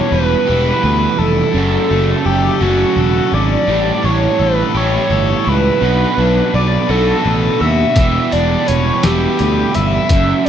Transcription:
Already playing: E2 B2 E3 G3 B3 D4 G4 C#5
0.11 E1 B4
0.46 E1 E2 B2 E3 G3 B3 E4 G4
0.83 D2 B4
1.18 F1 E4 A4
1.53 F#1 F#2 C#3 F#3 A3 C#4 F#4
1.90 F#1 A3
2.25 F#1 G4 A4
2.61 F#1 F#2 C#3 F#3 A3 C#4 F#4
2.96 E1 A4
3.31 G#1 C#4 D5
3.67 A1 A2 E3 G3 G4
4.03 A1 D4 C#5
4.39 A1 A4 B4
4.75 A1 E3 G3 E4 G4 C#5
4.79 A2
5.10 G1 A4
5.45 C#2 E4
5.49 B4
5.81 B1 B2 F#3 B3 D4 F#4
6.18 B1 D4
6.54 B1 B4 D5
6.89 B1 B2 F#3 B3 D4 F#4 A4
7.25 A1 B4
7.59 D#2 F#4 E5
7.95 E1 E2 B2 E3 G3, kick, closed hi-hat
7.99 B3 G4
8.32 E1 D4 D5, closed hi-hat
8.66 E1 B4 C#5, closed hi-hat
9.03 E1 E2 B2 E3 G3 B3 E4 G4, snare, closed hi-hat
9.39 D2 B4, closed hi-hat
9.74 G1 E4 E5, closed hi-hat
10.09 F#1 F#2 C#3 F#3 A3 C#4, kick, closed hi-hat
10.14 F#4
10.45 D5

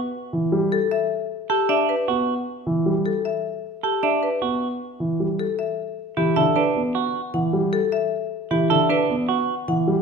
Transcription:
0.33 E3
0.52 G3
0.72 A4
0.91 E5
1.50 G4 A4
1.69 D4 E5
1.89 B4
2.08 B3 F#4
2.67 E3
2.86 G3
3.06 A4
3.25 E5
3.83 G4 A4
4.03 D4 E5
4.23 B4
4.42 B3 F#4
5.00 E3
5.20 G3
5.39 A4
5.59 E5
6.17 E3 E4 G4
6.36 D3 A4 E5
6.56 D4 B4
6.76 B3
6.95 F#4
7.34 E3 F#5
7.53 G3
7.73 A4
7.92 E5
8.51 E3 E4 G4
8.70 D3 A4 E5
8.89 D4 B4
9.10 B3
9.29 F#4
9.68 E3 F#5
9.88 G3

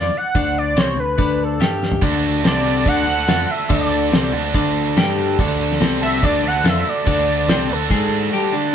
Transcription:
Already playing: F2 F3 F4 D5
0.12 muted picked electric bass stroke, muted clean electric guitar stroke
0.17 F#5
0.35 D2 D3 D4, kick, open hi-hat
0.58 D5
0.76 C2 C3 C4 C#5, snare, open hi-hat
0.96 D2 D3 B4
1.18 D2 D3 D4, kick, open hi-hat
1.43 A4
1.60 G2 G3 G4, snare, open hi-hat
1.83 snare
1.92 floor tom
2.02 D2 D3 D4 F#4 A4, kick, open hi-hat
2.43 C2 C3 C4, snare, open hi-hat
2.47 D5
2.65 D3 D4 F#4 A4
2.86 D2 D3 D4 F#5, kick, open hi-hat
3.06 D2 D3 F#5
3.28 F2 F3 F4, snare, open hi-hat
3.49 E5, muted picked electric bass stroke, muted clean electric guitar stroke
3.69 D2 D3 D4 F#4 A4 D5, kick, open hi-hat
4.12 C2 C3 C4, snare, open hi-hat
4.33 D2 D3 D4 F#4 A4
4.54 D2 D3 D4, kick, open hi-hat
4.97 G2 G3 G4, snare, open hi-hat
5.39 D2 D3 D4 F#4 A4, kick, open hi-hat
5.71 snare
5.80 C2 C3 C4, snare, open hi-hat
6.02 D3 D4 F#4 A4 E5
6.22 D2 D3 D4 D5, kick, open hi-hat
6.43 D2 D3
6.47 F#5
6.64 F2 F3 F4, snare, open hi-hat
6.68 E5
6.86 D5, muted clean electric guitar stroke
7.05 D2 D3 D4 F#4 A4, kick, open hi-hat
7.47 C2 C3 C4, snare, open hi-hat
7.69 D2 D3 D4 F#4 A4
7.90 G#2 G#3 G#4, kick, open hi-hat
8.33 G3 G4
8.52 D3 D4

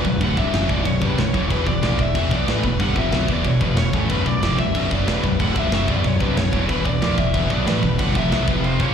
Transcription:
Already playing: B4
0.05 B0 B1 F#2, kick
0.21 D1 D2 A2 D3 F#5, kick, crash
0.37 C1 C2 G2 C3 E5, kick
0.53 F#1 F#2 C#3 F#3, snare, crash
0.69 B0 B1 F#2 B2 D5, kick
0.85 B0 B1 F#2 C#5, kick, crash
1.01 C1 C2 G2 C3 B4, kick
1.17 B0 B1 F#2 C#5, snare, crash
1.34 E1 E2 B2 E3, kick
1.50 E1 E2 B2 E3 B4, kick, crash
1.67 E1 E2 B2 D5, kick
1.82 A#1 A#2 F3 A#3, snare, crash
1.99 E1 E2 B2 E5, kick
2.15 E1 E2 B2 E3, kick, crash
2.31 B1 B2 F#3 B3 D5, kick
2.47 A1 A2 E3 A3 B4, snare, crash
2.64 E1 E2 B2, kick
2.79 G1 G2 D3 G3 F#5, kick, crash
2.96 F1 F2 C3 F3 E5, kick
3.12 B1 B2 F#3 B3, snare, crash
3.28 E1 E2 B2 E3 D5, kick
3.44 E1 E2 B2 C#5, kick, crash
3.60 F1 F2 C3 F3 B4, kick
3.76 E1 E2 B2 C#5, snare, crash
3.93 A1 A2 E3 A3, kick
4.10 B0 B1 F#2 B2 B4, kick, crash
4.26 B0 B1 F#2 D5, kick
4.42 F1 F2 C3 F3, snare, crash
4.58 B0 B1 F#2 E5, kick
4.75 B0 B1 F#2 B2, kick, crash
4.91 F#1 F#2 C#3 F#3 D5, kick
5.06 E1 E2 B2 E3 B4, snare, crash
5.23 B0 B1 F#2, kick
5.39 D1 D2 A2 D3 F#5, kick, crash
5.56 C1 C2 G2 C3 E5, kick
5.71 F#1 F#2 C#3 F#3 E5, snare, crash
5.88 B0 B1 F#2 B2 D5, kick
6.04 B0 B1 F#2 C#5, kick, crash
6.20 C1 C2 G2 C3 B4, kick
6.37 B0 B1 F#2 C#5, snare, crash
6.52 E1 E2 B2 E3, kick
6.68 E1 E2 B2 E3 B4, kick, crash
6.85 E1 E2 B2 D5, kick
7.01 A#1 A#2 F3 A#3, snare, crash
7.18 E1 E2 B2 E5, kick
7.34 E1 E2 B2 E3, kick, crash
7.49 B1 B2 F#3 B3 D5, kick
7.65 A1 A2 E3 A3 B4, snare, crash
7.83 E1 E2 B2, kick
7.98 G1 G2 D3 G3 F#5, kick, crash
8.14 F1 F2 C3 F3 E5, kick
8.32 B1 B2 F#3 B3, snare, crash
8.47 F1 F2 C3 F3 B4, kick
8.64 C5, crash
8.79 A#1 A#2 F3 A#3 C#5, kick

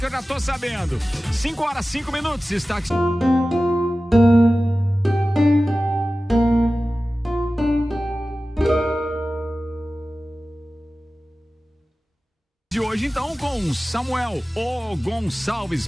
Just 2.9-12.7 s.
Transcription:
Already playing: F2
2.90 F4
3.21 C4
3.51 F4
4.12 G2 A#3
5.05 G4
5.36 D4
5.67 G4
6.30 A#1 A#3
7.25 F4
7.58 D4
7.90 G4
8.57 D#2 D#4
8.61 G4 A#4
8.69 D#5

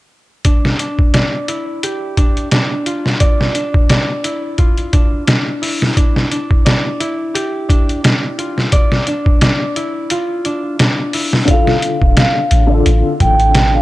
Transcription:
0.45 D4, kick, closed hi-hat
0.65 snare
0.79 D4, closed hi-hat
0.99 kick
1.14 D5, snare, closed hi-hat
1.48 E4, closed hi-hat
1.83 G4, closed hi-hat
2.17 D4, kick, closed hi-hat
2.37 closed hi-hat
2.51 D4, snare, closed hi-hat
2.86 F4, closed hi-hat
3.06 snare
3.20 D5, kick, closed hi-hat
3.41 snare
3.55 D4, closed hi-hat
3.74 kick
3.89 D5, snare, closed hi-hat
4.24 E4, closed hi-hat
4.58 F4, kick, closed hi-hat
4.78 closed hi-hat
4.93 D4, kick, closed hi-hat
5.27 D4, snare, closed hi-hat
5.62 E4, open hi-hat
5.82 snare
5.97 D4, kick, closed hi-hat
6.16 snare
6.31 D4, closed hi-hat
6.51 kick
6.65 D5, snare, closed hi-hat
7.00 E4, closed hi-hat
7.34 G4, closed hi-hat
7.69 D4, kick, closed hi-hat
7.89 closed hi-hat
8.04 D4, snare, closed hi-hat
8.38 F4, closed hi-hat
8.58 snare
8.72 D5, kick, closed hi-hat
8.92 snare
9.07 D4, closed hi-hat
9.26 kick
9.41 D5, snare, closed hi-hat
9.76 E4, closed hi-hat
10.10 F4, closed hi-hat
10.45 D4, closed hi-hat
10.79 D4, snare, closed hi-hat
11.13 E4, open hi-hat
11.33 snare
11.45 D3 D4, kick, closed hi-hat
11.50 F4 A4 F5
11.67 snare
11.82 closed hi-hat
12.02 D1, kick
12.17 F5, snare, closed hi-hat
12.51 A1, closed hi-hat
12.67 D3 D4
12.72 F4 A4
12.86 A1, closed hi-hat
13.20 A1 G5, kick, closed hi-hat
13.40 closed hi-hat
13.55 snare, closed hi-hat
13.75 F5

